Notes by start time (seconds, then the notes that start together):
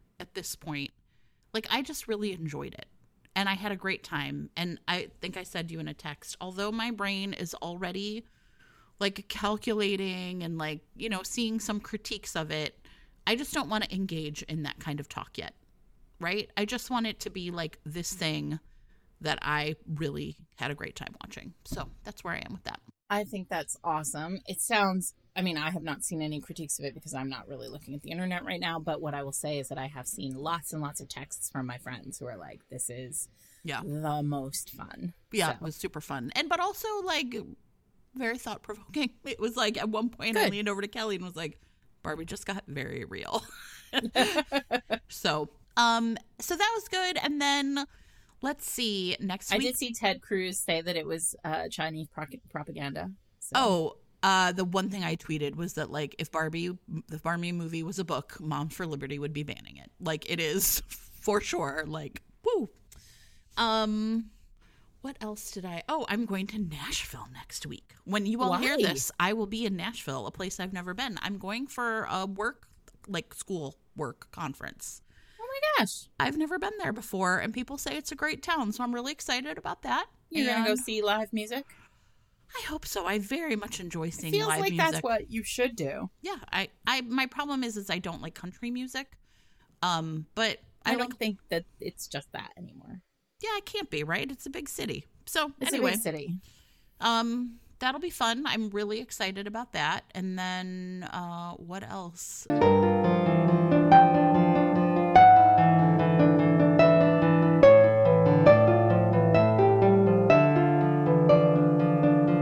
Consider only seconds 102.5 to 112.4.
Already playing: A3 D4 F4
102.61 G2 A#4
102.83 F4
103.04 F3
103.26 E3
103.48 F3
103.71 D4
103.92 F3 G5
104.14 D4
104.34 F3
104.55 D4
104.75 F3
104.96 F4
105.16 G#2 F#5
105.36 E4
105.58 E3
105.79 D3
105.99 E3
106.19 D4
106.39 E3
106.60 D4
106.79 E3 E5
107.01 D4
107.22 E3
107.42 E4
107.63 A2 C#5
107.84 E4
108.05 E3
108.26 D3
108.46 A2 D5
108.67 F4
108.90 F3
109.13 E3
109.34 A2 E5
109.59 G4
109.82 G3
110.07 F3
110.30 D3 E5
110.56 F4
110.81 F3
111.06 E3
111.29 F3 D5
111.55 D4
111.79 F3
112.03 D4
112.28 F3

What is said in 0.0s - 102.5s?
at this point like I just really enjoyed it and I had a great time. And I think I said to you in a text, although my brain is already like calculating and like, you know, seeing some critiques of it, I just don't want to engage in that kind of talk yet. Right? I just want it to be like this thing that I really had a great time watching. So that's where I am with that. I think that's awesome. It sounds I mean, I have not seen any critiques of it because I'm not really looking at the internet right now. But what I will say is that I have seen lots and lots of texts from my friends who are like, "This is yeah the most fun." Yeah, so. it was super fun, and but also like very thought provoking. It was like at one point Good. I leaned over to Kelly and was like, "Barbie just got very real." so, um, so that was good, and then. Let's see. Next week, I did see Ted Cruz say that it was uh, Chinese pro- propaganda. So. Oh, uh, the one thing I tweeted was that like if Barbie, the Barbie movie was a book, Moms for Liberty would be banning it. Like it is for sure. Like woo. Um, what else did I? Oh, I'm going to Nashville next week. When you all Why? hear this, I will be in Nashville, a place I've never been. I'm going for a work, like school work conference. Oh my gosh. I've never been there before, and people say it's a great town, so I'm really excited about that. You're and, gonna go see live music? I hope so. I very much enjoy seeing feels live like music. that's what you should do. Yeah, I, I my problem is is I don't like country music. Um, but I, I don't like, think that it's just that anymore. Yeah, it can't be, right? It's a big city. So it's anyway, a big city. Um, that'll be fun. I'm really excited about that. And then uh, what else?